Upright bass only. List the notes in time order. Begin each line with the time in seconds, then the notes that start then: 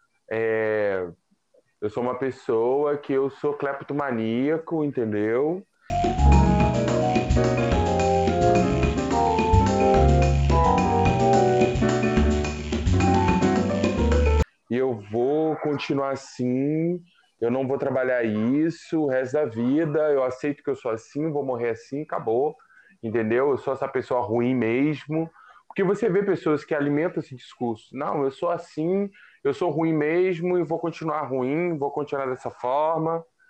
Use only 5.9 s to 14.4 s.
Already playing: F#1
6.18 C#2
6.46 C#2
6.60 B1
7.30 B2
7.71 F2
8.41 A#1
8.69 C2
8.83 D#2
9.52 G2
9.94 C#2
10.64 F#2
11.05 B1
11.74 B2
12.16 D2
12.86 F#2
13.28 G2
13.97 D2
14.39 B1